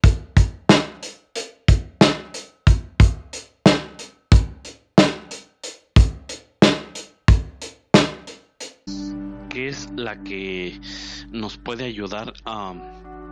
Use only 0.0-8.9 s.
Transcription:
\new DrumStaff \with { instrumentName = "Drums" } \drummode { \time 9/8 \tempo 4. = 61 <hh bd>8 <hh bd>8 <hh sn>8 hh8 hh8 <hh bd>8 <hh sn>8 hh8 <hh bd>8 | <hh bd>8 hh8 <hh sn>8 hh8 <hh bd>8 hh8 <hh sn>8 hh8 hh8 | <hh bd>8 hh8 <hh sn>8 hh8 <hh bd>8 hh8 <hh sn>8 hh8 hh8 | }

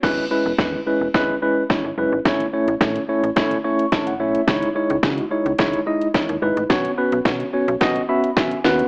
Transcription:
<<
  \new Staff \with { instrumentName = "Tine electric piano" } { \time 4/4 \key e \major \tempo 4 = 108 << { r1 | r2 r8 cis'''8 a''16 fis''16 e''8 | r1 | r2 r8 b''8 gis''8 fis''8 | } \\ { <gis cis' e' b'>8 <gis cis' e' b'>8 <gis cis' e' b'>8 <gis cis' e' b'>8 <gis cis' e' b'>8 <gis cis' e' b'>8 <gis cis' e' cis''>8 <gis cis' e' b'>8 | <a cis' e' cis''>8 <a cis' e' cis''>8 <a cis' e' cis''>8 <a cis' e' cis''>8 <a cis' e' cis''>8 <a cis' e' cis''>8 <a cis' e' cis''>8 <a cis' e' cis''>8 | <gis dis' e' cis''>8 <gis dis' e' cis''>8 <gis dis' e' fis'>8 <gis dis' e' cis''>8 <gis dis' e' cis''>8 <gis dis' e' dis''>8 <gis dis' e' cis''>8 <gis dis' e' b'>8 | <b cis' fis' cis''>8 <b cis' fis' b'>8 <b cis' fis' cis''>8 <b cis' fis' cis''>8 <b cis' fis' dis''>8 <b cis' fis' e''>8 <b cis' fis' e''>8 <b cis' fis' b'>8 | } >> }
  \new Staff \with { instrumentName = "FM bass" } { \clef bass \time 4/4 \key e \major e,,8 r16 e,,16 e,8 r16 e,,16 e,,8 r8. gis,,16 fis,,16 gis,,16 | a,,8 r16 a,,16 a,8 r16 a,,16 a,,8 r8 a,,8 b,,8 | cis,8 r16 cis,16 cis8 r16 cis,16 cis,8 r8. dis,16 gis,,16 a,,16 | b,,8 r16 b,,16 b,8 r16 b,,16 b,,8 r8 b,,8 dis,8 | }
  \new DrumStaff \with { instrumentName = "Drums" } \drummode { \time 4/4 <cymc bd sn>4 <bd sn>4 <bd sn>4 <bd sn>4 | <hh bd sn>16 hh8 hh16 <hh bd sn>16 hh8 hh16 <hh bd sn>16 hh8 hh16 <hh bd sn>16 hh8 hh16 | <hh bd sn>16 hh8 hh16 <hh bd sn>16 hh8 hh16 <hh bd sn>16 hh8 hh16 <hh bd sn>16 hh8 hh16 | <hh bd sn>16 hh8 hh16 <hh bd sn>16 hh8 hh16 <hh bd sn>16 hh8 hh16 <hh bd sn>16 hh16 sn16 hh16 | }
>>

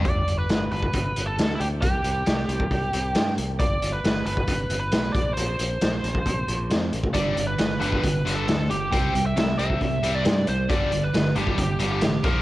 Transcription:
<<
  \new Staff \with { instrumentName = "Lead electric guitar" } { \time 4/4 \key g \major \tempo 4 = 135 d''8. b'8. b'4~ b'16 a'8~ a'32 e'32 g'8 | g'2.~ g'8 r8 | d''8. b'8. b'4~ b'16 b'8. d''8 | c''2.~ c''8 r8 |
d''8. b'8. b'4~ b'16 a'8. g'8 | g''8. e''8. e''4~ e''16 d''8. c''8 | d''8. b'8. g'8 g'8. g'8. bes'8 | }
  \new Staff \with { instrumentName = "Distorted electric guitar" } { \clef bass \time 4/4 \key g \major r1 | r1 | r1 | r1 |
<g, d g>8 <g, d>8 <g, d>8 <g, d g>8 <g, d>8 <g, d g>8 <g, d>8 <g, d>8 | <c g c'>8 <c g>8 <c g>8 <c g c'>8 <c g>8 <c g c'>8 <c g>8 <c g>8 | <g, d g>8 <g, d>8 <g, d>8 <g, d g>8 <g, d>8 <g, d g>8 <g, d>8 <bes, f bes>8 | }
  \new Staff \with { instrumentName = "Overdriven electric guitar" } { \clef bass \time 4/4 \key g \major r1 | r1 | r1 | r1 |
<g, d g>8 <g, d>8 <g, d>8 <g, d g>8 <g, d>8 <g, d g>8 <g, d>8 <g, d>8 | <c g c'>8 <c g>8 <c g>8 <c g c'>8 <c g>8 <c g c'>8 <c g>8 <c g>8 | <g, d g>8 <g, d>8 <g, d>8 <g, d g>8 <g, d>8 <g, d g>8 <g, d>8 <bes, f bes>8 | }
  \new Staff \with { instrumentName = "Fingered electric bass" } { \clef bass \time 4/4 \key g \major g,,8 g,,8 g,,8 g,,8 g,,8 g,,8 d,8 d,8 | c,8 c,8 c,8 c,8 c,8 c,8 g,8 c,8 | g,,8 g,,8 g,,8 g,,8 g,,8 g,,8 b,,8 bes,,8 | bes,,8 bes,,8 bes,,8 bes,,8 bes,,8 bes,,8 f,8 a,,8 |
g,,8 g,,8 g,,8 g,,8 g,,8 g,,8 d,8 g,,8 | c,8 c,8 c,8 c,8 c,8 c,8 g,8 c,8 | g,,8 g,,8 g,,8 g,,8 g,,8 g,,8 a,,8 bes,,8 | }
  \new DrumStaff \with { instrumentName = "Drums" } \drummode { \time 4/4 <hh bd>8 hh8 <hh sn>8 hh16 bd16 <hh bd>8 hh8 <hh sn>8 hh8 | <hh bd>8 hh8 <hh sn>8 hh16 bd16 <hh bd>8 hh8 <hh sn>8 hh8 | <hh bd>8 hh8 <hh sn>8 hh16 bd16 <hh bd>8 hh8 <hh sn>8 <hh bd>8 | hh8 hh8 <hh sn>8 hh16 bd16 <hh bd>8 hh8 <hh sn>8 hh16 bd16 |
<hh bd>8 hh8 <hh sn>8 hh16 bd16 <hh bd>8 hh8 <hh sn>8 hh8 | <hh bd>8 hh8 <hh sn>8 hh16 bd16 <hh bd>8 hh8 <hh sn>8 hh8 | <hh bd>8 hh8 <hh sn>8 hh16 bd16 <hh bd>8 hh8 <hh sn>8 <hh bd>8 | }
>>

